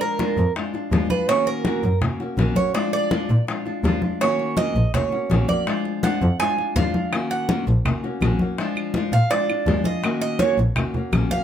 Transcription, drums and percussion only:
0.01 high bongo, high conga
0.19 high bongo, high conga
0.37 high bongo, high conga
0.56 high bongo, high conga
0.74 high bongo, high conga
0.92 high bongo, low bongo, high conga
1.10 high conga
1.29 high bongo, high conga
1.46 high bongo, high conga
1.65 high bongo, high conga
1.83 high bongo, high conga
2.01 high bongo, high conga, low conga
2.20 high bongo, high conga
2.38 high bongo, low bongo, high conga
2.56 high conga
2.74 high bongo, high conga
2.93 high bongo, high conga
3.11 high bongo, high conga
3.29 high bongo, high conga
3.47 high bongo, high conga
3.66 high bongo, high conga
3.84 high bongo, low bongo, high conga
4.02 high conga
4.20 high bongo, high conga
4.39 high bongo, high conga
4.57 high bongo, high conga
4.75 high bongo, high conga
4.94 high bongo, high conga, low conga
5.12 high bongo, high conga
5.30 high bongo, low bongo, high conga
5.48 high conga
5.67 high bongo, high conga
5.84 high bongo, high conga
6.03 high bongo, high conga
6.21 high bongo, high conga
6.39 high bongo, high conga
6.58 high bongo, high conga
6.76 high bongo, low bongo, high conga
6.94 high conga
7.13 high bongo, high conga, claves
7.31 high bongo, high conga
7.49 high bongo, high conga
7.67 high bongo, high conga
7.85 high bongo, high conga, low conga, claves
8.04 high bongo, high conga
8.21 high bongo, low bongo, high conga, claves
8.39 high conga
8.58 high bongo, high conga
8.75 high bongo, high conga, claves
8.94 high bongo, high conga
9.12 high bongo, high conga
9.31 high bongo, high conga
9.48 high bongo, high conga, claves
9.66 high bongo, low bongo, high conga
9.84 high conga
10.03 high bongo, high conga, claves
10.21 high bongo, high conga
10.39 high bongo, high conga
10.58 high bongo, high conga
10.76 high bongo, high conga, low conga, claves
10.94 high bongo, high conga, low conga
11.13 high bongo, low bongo, high conga, claves
11.31 high conga

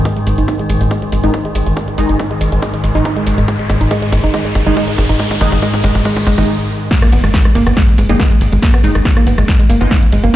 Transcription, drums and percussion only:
0.05 kick, closed hi-hat, shaker
0.17 closed hi-hat
0.27 open hi-hat, shaker
0.38 closed hi-hat, shaker
0.48 kick, closed hi-hat, shaker
0.59 closed hi-hat
0.70 open hi-hat, shaker
0.81 closed hi-hat, shaker
0.91 kick, closed hi-hat, shaker
1.02 closed hi-hat
1.12 open hi-hat, shaker
1.24 closed hi-hat, shaker
1.34 kick, closed hi-hat, shaker
1.45 closed hi-hat
1.55 open hi-hat, shaker
1.67 closed hi-hat, shaker
1.77 kick, closed hi-hat, shaker
1.88 closed hi-hat
1.98 open hi-hat, shaker
2.09 closed hi-hat, shaker
2.19 kick, closed hi-hat, shaker
2.31 closed hi-hat
2.41 open hi-hat, shaker
2.52 closed hi-hat, shaker
2.62 kick, closed hi-hat, shaker
2.74 closed hi-hat
2.84 open hi-hat, shaker
2.95 closed hi-hat, shaker
3.05 kick, closed hi-hat, shaker
3.17 closed hi-hat
3.27 open hi-hat, shaker
3.38 closed hi-hat, shaker
3.48 kick, closed hi-hat, shaker
3.59 closed hi-hat
3.70 kick, open hi-hat, shaker
3.81 closed hi-hat, shaker
3.91 kick, closed hi-hat, shaker
4.02 closed hi-hat
4.12 kick, open hi-hat, shaker
4.24 closed hi-hat, shaker
4.34 kick, closed hi-hat, shaker
4.45 closed hi-hat
4.55 kick, open hi-hat, shaker
4.67 closed hi-hat, shaker
4.77 kick, closed hi-hat, shaker
4.88 closed hi-hat
4.98 kick, open hi-hat, shaker
5.09 closed hi-hat, shaker
5.19 kick, closed hi-hat, shaker
5.31 kick, closed hi-hat, shaker
5.41 kick, open hi-hat, shaker
5.52 kick, closed hi-hat, shaker
5.62 kick, closed hi-hat, shaker
5.74 kick, closed hi-hat, shaker
5.84 kick, open hi-hat, shaker
5.95 kick, closed hi-hat, shaker
6.05 kick, closed hi-hat, shaker
6.17 kick, closed hi-hat, shaker
6.27 kick, open hi-hat, shaker
6.38 kick, closed hi-hat, shaker
6.91 kick, snare, closed hi-hat, crash, ride, shaker
7.02 cross-stick, closed hi-hat, ride
7.12 open hi-hat, ride, shaker
7.24 cross-stick, closed hi-hat, ride, shaker
7.34 kick, snare, closed hi-hat, shaker
7.45 cross-stick, closed hi-hat, ride
7.55 open hi-hat, ride, shaker
7.67 cross-stick, closed hi-hat, ride, shaker
7.77 kick, snare, closed hi-hat, ride, shaker
7.88 closed hi-hat, ride
7.98 open hi-hat, ride, shaker
8.09 closed hi-hat, ride, shaker
8.20 kick, snare, closed hi-hat, ride, shaker
8.31 closed hi-hat, ride
8.41 open hi-hat, ride, shaker
8.52 closed hi-hat, ride, shaker
8.62 kick, snare, closed hi-hat, ride, shaker
8.74 cross-stick, closed hi-hat, ride
8.84 open hi-hat, ride, shaker
8.95 cross-stick, closed hi-hat, ride, shaker
9.05 kick, snare, closed hi-hat, ride, shaker
9.17 cross-stick, closed hi-hat, ride
9.27 open hi-hat, ride, shaker
9.38 cross-stick, closed hi-hat, ride, shaker
9.48 kick, snare, closed hi-hat, ride, shaker
9.60 closed hi-hat, ride
9.70 open hi-hat, ride, shaker
9.81 closed hi-hat, ride, shaker
9.91 kick, snare, closed hi-hat, ride, shaker
10.02 closed hi-hat, ride
10.12 open hi-hat, ride, shaker
10.24 closed hi-hat, ride, shaker

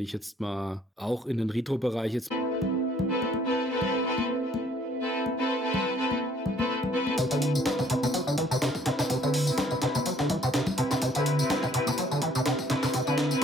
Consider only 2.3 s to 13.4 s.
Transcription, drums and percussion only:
2.62 low conga
2.99 low conga
3.22 muted conga
3.33 muted conga
3.81 low conga
4.18 high conga
4.54 muted conga
5.26 muted conga
5.74 low conga
6.11 high conga
6.46 low conga
6.59 high conga
6.83 low conga
7.07 muted conga
7.18 kick, closed hi-hat, tambourine
7.31 closed hi-hat, tambourine
7.42 closed hi-hat
7.55 tambourine
7.66 snare, closed hi-hat, tambourine, low conga
7.79 kick, tambourine
7.90 closed hi-hat
8.03 tambourine, high conga
8.14 closed hi-hat, tambourine
8.27 tambourine
8.38 kick, closed hi-hat
8.51 tambourine
8.62 snare, closed hi-hat, tambourine
8.75 kick, tambourine
8.86 snare, closed hi-hat
8.99 snare, tambourine
9.10 kick, closed hi-hat, tambourine
9.23 tambourine
9.34 open hi-hat
9.47 tambourine
9.58 snare, closed hi-hat, tambourine, low conga
9.71 tambourine
9.82 snare, closed hi-hat
9.95 tambourine, high conga
10.06 closed hi-hat, tambourine
10.19 snare, tambourine
10.30 kick, closed hi-hat, low conga
10.43 tambourine
10.54 snare, closed hi-hat, tambourine
10.66 kick, tambourine, low conga
10.78 closed hi-hat
10.91 snare, tambourine
11.02 kick, closed hi-hat, tambourine
11.15 closed hi-hat, tambourine
11.26 closed hi-hat
11.39 tambourine
11.50 snare, closed hi-hat, tambourine, low conga
11.63 kick, tambourine
11.74 closed hi-hat
11.87 tambourine, high conga
11.98 closed hi-hat, tambourine
12.11 tambourine
12.22 kick, closed hi-hat
12.35 tambourine
12.46 snare, closed hi-hat, tambourine
12.59 kick, tambourine
12.70 snare, closed hi-hat
12.83 snare, tambourine
12.94 kick, closed hi-hat, tambourine
13.07 tambourine
13.18 snare, closed hi-hat
13.31 tambourine

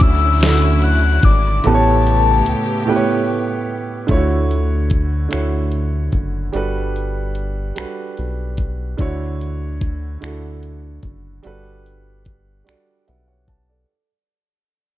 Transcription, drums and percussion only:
0.00 kick, closed hi-hat
0.41 snare, closed hi-hat
0.82 closed hi-hat
1.23 kick, closed hi-hat
1.64 closed hi-hat
2.07 closed hi-hat
2.46 closed hi-hat
4.08 kick, closed hi-hat
4.51 closed hi-hat
4.90 kick, closed hi-hat
5.31 finger snap, closed hi-hat
5.72 closed hi-hat
6.12 kick, closed hi-hat
6.54 closed hi-hat
6.96 closed hi-hat
7.35 closed hi-hat
7.76 finger snap, closed hi-hat
8.17 closed hi-hat
8.57 kick, closed hi-hat
8.98 kick, closed hi-hat
9.41 closed hi-hat
9.81 kick, closed hi-hat
10.22 finger snap, closed hi-hat
10.63 closed hi-hat
11.03 kick, closed hi-hat
11.44 closed hi-hat
11.86 closed hi-hat
12.25 kick, closed hi-hat
12.67 finger snap, closed hi-hat
13.08 closed hi-hat
13.48 kick, closed hi-hat

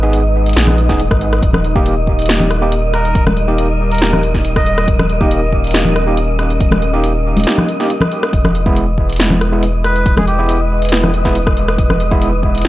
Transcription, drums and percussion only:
0.13 closed hi-hat
0.46 closed hi-hat
0.49 closed hi-hat
0.53 snare, closed hi-hat
0.57 closed hi-hat
0.67 cross-stick, low conga
0.78 closed hi-hat
0.89 kick, snare
1.00 closed hi-hat
1.11 kick, cross-stick
1.21 closed hi-hat
1.33 cross-stick, closed hi-hat
1.43 kick, closed hi-hat
1.53 cross-stick, low conga
1.64 closed hi-hat
1.76 kick
1.86 closed hi-hat
2.07 kick
2.19 closed hi-hat
2.22 closed hi-hat
2.26 snare, closed hi-hat
2.29 closed hi-hat
2.40 low conga
2.51 cross-stick, closed hi-hat
2.72 closed hi-hat
2.94 cross-stick, closed hi-hat
3.05 closed hi-hat
3.15 kick, closed hi-hat
3.27 cross-stick, high conga, low conga
3.37 closed hi-hat
3.58 closed hi-hat
3.91 closed hi-hat
3.95 closed hi-hat
3.98 snare, closed hi-hat
4.02 closed hi-hat
4.13 cross-stick, low conga
4.23 closed hi-hat
4.34 kick, snare
4.45 closed hi-hat
4.56 kick, cross-stick
4.66 closed hi-hat
4.78 cross-stick, closed hi-hat
4.88 kick, closed hi-hat
4.99 cross-stick, low conga
5.10 closed hi-hat
5.21 kick
5.31 closed hi-hat
5.53 kick
5.64 closed hi-hat
5.67 closed hi-hat
5.71 snare, closed hi-hat
5.74 closed hi-hat
5.85 low conga
5.96 cross-stick, closed hi-hat
6.17 closed hi-hat
6.39 cross-stick, closed hi-hat
6.50 closed hi-hat
6.60 kick, closed hi-hat
6.71 cross-stick, high conga, low conga
6.82 closed hi-hat
7.04 closed hi-hat
7.37 closed hi-hat, high conga
7.40 closed hi-hat
7.44 snare, closed hi-hat
7.47 closed hi-hat
7.58 cross-stick, low conga
7.69 closed hi-hat
7.80 snare
7.90 closed hi-hat
8.01 cross-stick, low conga
8.12 closed hi-hat
8.23 cross-stick, closed hi-hat
8.33 kick, closed hi-hat
8.45 cross-stick, low conga
8.55 closed hi-hat
8.66 kick
8.76 closed hi-hat
8.98 kick
9.10 closed hi-hat
9.13 closed hi-hat
9.16 snare, closed hi-hat
9.20 closed hi-hat
9.31 low conga
9.41 cross-stick, closed hi-hat
9.63 closed hi-hat
9.84 cross-stick, closed hi-hat
9.96 closed hi-hat
10.06 kick, closed hi-hat
10.17 cross-stick, high conga, low conga
10.27 closed hi-hat
10.49 closed hi-hat
10.82 closed hi-hat
10.85 closed hi-hat
10.89 snare, closed hi-hat
10.92 closed hi-hat
11.04 cross-stick, low conga
11.14 closed hi-hat
11.25 kick, snare
11.35 closed hi-hat
11.47 kick, cross-stick
11.57 closed hi-hat
11.68 cross-stick, closed hi-hat
11.78 kick, closed hi-hat
11.90 cross-stick, low conga
12.00 closed hi-hat
12.11 kick
12.22 closed hi-hat
12.43 kick
12.55 closed hi-hat
12.58 closed hi-hat
12.62 snare, closed hi-hat
12.65 closed hi-hat

